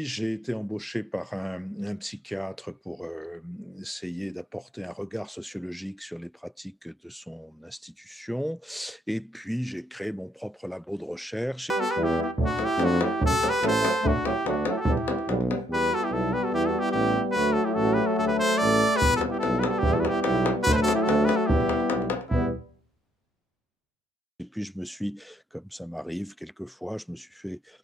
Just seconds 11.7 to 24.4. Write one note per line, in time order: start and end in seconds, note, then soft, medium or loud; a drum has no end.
11.70 11.81 G4 medium
11.70 11.81 B4 loud
11.75 11.84 G3 soft
11.75 11.87 B3 medium
11.79 11.89 F#4 medium
11.79 11.93 A4 loud
11.88 12.01 G4 medium
11.88 12.05 B4 medium
11.96 12.20 E2 loud
11.96 12.05 G3 medium
11.96 12.04 B3 medium
11.96 12.19 E4 medium
12.04 12.21 G4 loud
12.15 12.24 G3 medium
12.15 12.26 B3 medium
12.20 12.29 E4 medium
12.20 12.31 G4 medium
12.38 12.50 D2 medium
12.38 12.46 F#3 medium
12.38 12.47 A3 medium
12.38 12.62 D4 medium
12.38 davul low medium
12.45 12.66 F#4 loud
12.45 davul high soft
12.56 12.67 F#3 medium
12.56 12.65 A3 medium
12.56 davul high medium
12.60 12.81 E4 medium
12.64 12.86 G4 loud
12.78 13.02 F2 loud
12.78 12.88 F#3 medium
12.78 12.86 A3 medium
12.78 13.01 D4 medium
12.78 davul high medium
12.85 13.05 F#4 loud
12.99 13.08 F#3 medium
12.99 13.10 A3 medium
12.99 13.21 E4 medium
12.99 davul high medium
13.03 13.23 G4 medium
13.20 13.33 F#2 medium
13.20 13.29 F#3 medium
13.20 13.30 A3 medium
13.20 13.42 F#4 medium
13.20 davul low loud
13.26 13.51 A4 loud
13.33 davul high soft
13.40 13.51 F#3 medium
13.40 13.50 A3 medium
13.40 13.62 G4 medium
13.40 davul high medium
13.49 13.67 B4 loud
13.62 13.85 A1 loud
13.62 13.71 F#3 medium
13.62 13.70 A3 medium
13.62 14.08 A4 loud
13.62 davul high medium
13.68 14.09 C5 loud
13.81 13.93 F#3 medium
13.81 13.90 A3 medium
13.81 davul high medium
14.02 14.15 D2 medium
14.02 14.13 F#3 medium
14.02 14.11 A3 medium
14.02 davul low loud
14.07 14.27 D4 medium
14.07 14.28 F#4 loud
14.16 davul high soft
14.23 14.34 F#3 medium
14.23 14.32 A3 medium
14.23 14.45 E4 medium
14.23 14.47 G4 loud
14.23 davul high medium
14.46 14.69 D2 loud
14.46 14.55 F#3 medium
14.46 14.55 A3 medium
14.46 14.70 D4 medium
14.46 14.71 F#4 medium
14.46 davul high medium
14.65 14.76 F#3 medium
14.65 14.75 A3 medium
14.65 14.74 F#4 medium
14.65 14.78 A4 medium
14.65 davul high medium
14.72 14.81 E4 soft
14.77 14.91 F#4 medium
14.77 14.80 G4 medium
14.77 14.93 A4 loud
14.85 14.98 E2 medium
14.85 14.96 G3 medium
14.85 14.95 B3 medium
14.85 davul low loud
14.89 15.30 E4 medium
14.89 15.31 G4 medium
14.97 davul high soft
15.08 15.17 G3 medium
15.08 15.16 B3 medium
15.08 davul high medium
15.18 davul high soft
15.28 15.51 B1 loud
15.28 15.38 G3 medium
15.28 15.36 B3 medium
15.28 davul high medium
15.41 davul high soft
15.48 15.59 G3 medium
15.48 15.57 B3 medium
15.48 davul high medium
15.69 15.92 E2 medium
15.69 17.38 G3 medium
15.69 17.37 B3 medium
15.69 15.93 G4 medium
15.73 15.96 B4 loud
15.91 16.04 F#4 medium
15.91 16.06 A4 loud
16.03 16.11 E4 medium
16.03 16.15 G4 medium
16.11 16.34 B1 loud
16.11 16.34 E4 medium
16.11 16.35 A4 medium
16.33 16.44 G4 medium
16.33 16.45 B4 medium
16.42 16.53 F#4 medium
16.42 16.54 A4 medium
16.53 16.76 E2 medium
16.53 16.70 E4 medium
16.53 16.67 G4 loud
16.66 16.83 F#4 medium
16.66 16.81 A4 medium
16.79 16.92 E4 medium
16.79 16.91 G4 loud
16.92 17.17 A1 loud
16.92 17.23 E4 medium
16.92 17.22 G4 loud
17.31 17.58 D2 medium
17.31 17.54 F#4 medium
17.31 17.54 B4 loud
17.35 18.85 F#3 medium
17.35 19.04 A3 medium
17.53 17.66 F#4 medium
17.53 17.66 A4 loud
17.64 17.75 E4 medium
17.64 17.76 G4 medium
17.74 17.99 A1 loud
17.74 17.96 F#4 medium
17.74 17.95 A4 loud
17.94 18.06 G4 medium
17.94 18.08 B4 loud
18.04 18.14 F#4 medium
18.04 18.18 A4 medium
18.15 18.21 F#4 medium
18.15 18.24 A4 loud
18.19 18.42 D2 medium
18.25 18.34 G4 medium
18.25 18.38 B4 medium
18.35 18.55 A4 medium
18.39 18.59 C5 loud
18.55 18.98 A4 loud
18.55 18.98 D5 loud
18.62 18.84 A1 loud
18.96 19.17 G4 medium
18.96 19.16 B4 loud
19.02 19.25 E2 medium
19.02 20.63 G3 medium
19.02 20.67 B3 medium
19.02 davul low medium
19.16 19.23 F#4 medium
19.16 19.22 A4 loud
19.21 davul high medium
19.29 19.38 E4 medium
19.29 19.39 G4 medium
19.34 davul high soft
19.39 19.62 E4 medium
19.39 19.61 A4 loud
19.39 davul high medium
19.44 19.67 B1 loud
19.55 davul high soft
19.59 19.66 G4 medium
19.59 19.63 B4 loud
19.59 19.66 B4 medium
19.63 19.71 G4 medium
19.63 19.67 A4 medium
19.63 19.80 A4 loud
19.63 davul high medium
19.69 19.74 F#4 medium
19.74 19.83 F#4 medium
19.78 19.97 E4 medium
19.78 19.95 G4 loud
19.83 20.07 E2 loud
19.83 davul low loud
19.93 20.00 F#4 medium
19.93 20.01 A4 medium
20.00 20.03 F#4 medium
20.00 20.10 G4 soft
20.00 20.09 B4 medium
20.05 20.21 G4 loud
20.05 davul high medium
20.09 20.22 E4 medium
20.15 davul high soft
20.22 20.53 E4 medium
20.22 20.53 G4 loud
20.22 davul high medium
20.27 20.50 B1 loud
20.36 davul high soft
20.46 davul high medium
20.62 20.74 F#4 medium
20.62 20.73 B4 loud
20.66 20.90 D2 medium
20.66 21.48 F#3 medium
20.66 21.50 A3 medium
20.66 davul low medium
20.71 20.75 A4 medium
20.71 20.82 B4 loud
20.71 20.76 C5 loud
20.83 20.92 F#4 medium
20.83 20.94 A4 loud
20.88 davul high medium
20.93 21.06 E4 medium
20.93 21.04 G4 medium
21.03 21.28 F#4 medium
21.03 21.26 A4 loud
21.07 21.30 D2 loud
21.07 davul high medium
21.21 davul high soft
21.25 21.39 G4 medium
21.25 21.38 B4 loud
21.29 davul high medium
21.36 21.49 F#4 medium
21.36 21.48 A4 medium
21.46 21.72 E2 medium
21.46 22.14 G3 medium
21.46 22.15 B3 medium
21.46 22.10 E4 medium
21.46 22.10 G4 loud
21.46 davul low loud
21.60 davul high soft
21.69 davul high medium
21.80 davul high soft
21.90 22.14 B1 medium
21.90 davul high medium
22.02 davul high soft
22.10 davul high medium
22.21 davul high soft
22.29 22.52 G3 medium
22.29 22.51 B3 medium
22.29 22.50 E4 medium
22.29 davul low medium
22.33 22.52 E2 medium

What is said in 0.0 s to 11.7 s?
J'ai été embauché par un, psychiatre pour euh, essayer d'apporter un regard sociologique sur les pratiques de son institution. Et puis, j'ai créé mon propre labo de recherche.